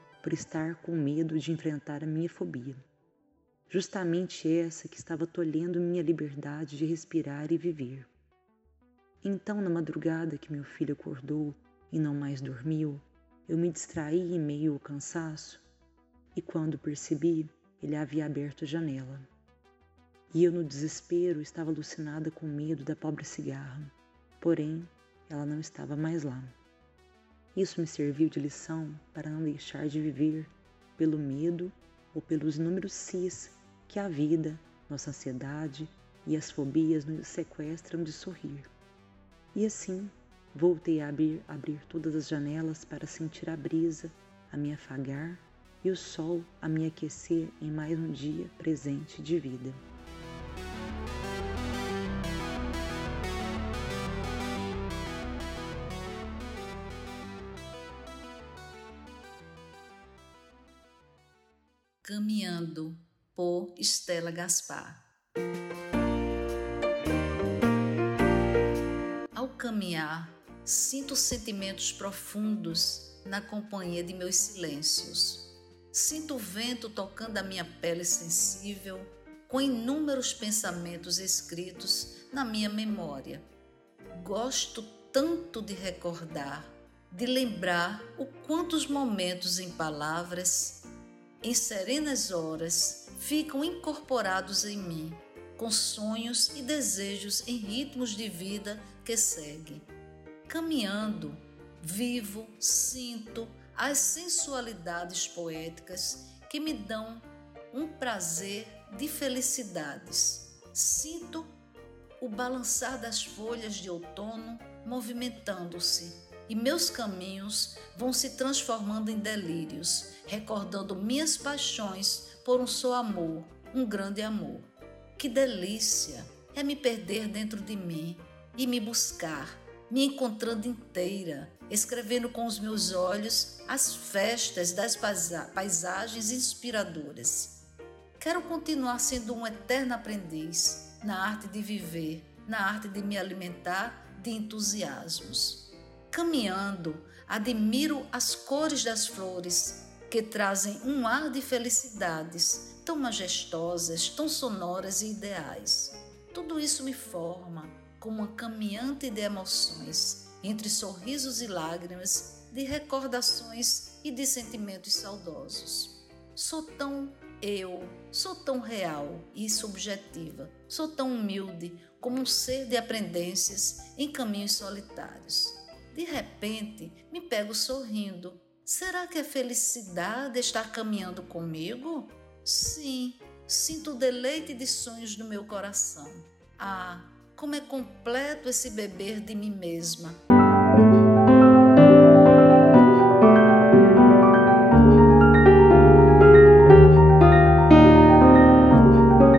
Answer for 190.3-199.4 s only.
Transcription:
Already playing: G2 G3 A3 B3 G4 E5 G5 B5 E6
190.39 E6
190.52 G5
190.66 E5
190.74 A2 A3
190.91 G4
191.03 E5
191.16 G5
191.27 C4 C6
191.41 E6
191.54 G5
191.66 E5
191.77 E3 D4
191.90 G4
192.02 E5
192.14 G5
192.26 C4 C6
192.38 E6
192.50 G5
192.62 E5
192.74 B2 B3
192.87 G4
192.99 G5
193.10 D5
193.22 A3 D6
193.36 G6
193.48 G5
193.62 D5
193.72 B2 G3
193.85 G4
193.97 B3 G5
194.10 D5
194.23 D6
194.34 G6
194.47 G5
194.60 D5
194.71 D2 A#3
194.85 G#4
194.98 A#5
195.10 G#5
195.21 F6
195.34 A#6
195.46 G4 G#5
195.59 A#5
195.70 D2 F4
195.84 G#4
195.96 A#5
196.08 G#5
196.21 G#4 F6
196.34 A#6
196.46 G#5
196.59 A#5
196.66 D#2 G4
196.84 G4
196.97 A#5
197.09 G5
197.21 F4 D#6
197.32 A#6
197.45 G5
197.58 A#5
197.71 A#2 D#4
197.84 G4
197.96 A#5
198.09 G5
198.21 C4 D#6
198.35 A#6
198.47 G5
198.60 A#5
198.71 C#2 A#3
198.85 G4
198.97 A#5
199.10 G5
199.20 C#4 D#6
199.34 A#6

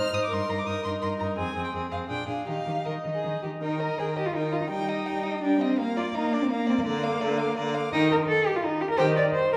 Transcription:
Already playing: D#4 C5 F6
0.12 G#2 D#4 C5 D#6
0.24 D6
0.29 G2 D#4 A#4 C6
0.47 G2 D#4 A#4 A#5
0.58 D6
0.66 G2 D#4 A#4 D#6
0.84 G2 D#4 A#4 C6
1.02 G2 D#4 A#4 C6
1.20 G2 D#4 A#4 A#5
1.37 F2 C4 G#4 G#5
1.55 F2 C4 G#4
1.64 G5
1.74 F2 C4 G#4
1.91 F2 C4 G#4 F5
2.09 A#2 D4 G#4 G5
2.27 A#2 D4 G#4 F5
2.47 D#3 D#4 G4 F5
2.67 D#3 D#4 G4
2.85 D#3 D#4 A#4 D#5
3.05 D#3 D#4
3.15 G#4
3.24 D#3 D#4
3.43 D#3 D#4 G4
3.62 D#3 D#4 A#4 G5
3.80 A#4 D#5 A#5
3.98 D#3 G#4 A#4 G5
4.16 G4 D#5 A#5
4.26 F4
4.34 D#3 D#4 A#4 G5
4.52 F4 D#5 A#5
4.62 D#4
4.70 G3 D#4 G5 A#5
4.89 D#5 G5
5.06 G3 G5 A#5
5.24 D#5 G5
5.43 G3 D4 G5 A#5
5.61 C4 D#5 G5
5.78 A#3 F5 A#5
5.97 F4 D5 D6
6.15 A#3 D#4 F5 A#5
6.33 D4 D5 D6
6.42 C4
6.49 A#3 F5 A#5
6.67 C4 D5 D6
6.79 A#3
6.85 D3 A#3 D5 A#5
7.04 F5 D6
7.21 D3 D5 A#5
7.38 F5 D6
7.57 D3 D5 A#5
7.75 F5 D6
7.92 D#3 D#4 D#5 G5
8.11 A#4
8.28 A4
8.47 G4
8.56 F4
8.64 D#4
8.81 G4
8.90 A#4
8.98 D#3 G4 C5 G5
9.16 D5
9.34 C5
9.53 A#4

